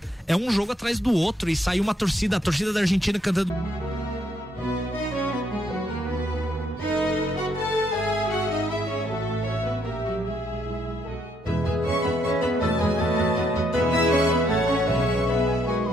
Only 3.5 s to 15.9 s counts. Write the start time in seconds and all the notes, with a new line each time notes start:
Already playing: C#2 E3 E4 F#4 E5
3.64 G#3 G#4
3.83 A#3 A#4
4.57 B1 B2 B3 F#4 B4 D#5
4.94 D#4 D#5
5.13 C#4 C#5
5.32 B3 B4
5.50 G#3 G#4
5.69 D#2 F#3 F#4 B4
5.88 A#3 A#4
6.06 B3 B4
6.81 F#1 D#4 A4 B4 D#5
7.37 F#4 F#5
7.56 A4 B4 A5
7.93 G#1 G#4 E5 G#5
8.30 F#4 F#5
8.51 D#4 D#5
8.70 E4 G#4 E5
8.88 C#4 C#5
9.07 A1 A3 F#4 A4 E5
9.45 C#4 F#4 C#5 E5
9.64 B3 B4
9.84 A#1 A#3 G4 A#4 E5
10.05 F#3 F#4
10.24 B1 G#3 G#4 E5
10.66 E4
11.04 B1 F#4 A4 D#5
11.26 G#4
11.45 E2 E3 G#3 E4 G#4 B4 E5
11.65 E2 G#3 G#4 B4 E5 G#5
11.84 E2 C#4 G#4 B4 C#5 E5 C#6
12.04 E2 B3 G#4 B4 E5 B5
12.23 E2 C#4 G#4 B4 C#5 E5 C#6
12.42 E2 B3 G#4 B4 E5 B5
12.61 E2 F#3 A3 F#4 A4 B4 D#5 A5
12.79 E2 G#3 F#4 G#4 B4 D#5 G#5
12.98 E2 A3 F#4 A4 B4 D#5 A5
13.16 E2 F#4 B4 D#5
13.35 E2 F#4 B4 D#5
13.54 E2 F#4 B4 D#5
13.73 E2 G#3 B3 G#4 B4 E5 B5
13.92 E4 E5 E6
14.11 C#4 C#5 C#6
14.30 B3 B4 B5
14.48 A1 F#3 A3 A4 C#5 F#5 A5
14.68 C#4 C#5 C#6
14.87 B1 B2 G#3 C#4 G#4 B4 C#5 E5 C#6
15.27 B3 G#4 B4 E5 B5
15.47 G#5
15.66 D#3 G#3 F#4 G#4 B4 D#5 G#5 C#6
15.86 F#3 F#4 F#5 B5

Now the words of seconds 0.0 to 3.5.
É um jogo atrás do outro e saiu uma torcida, a torcida da Argentina cantando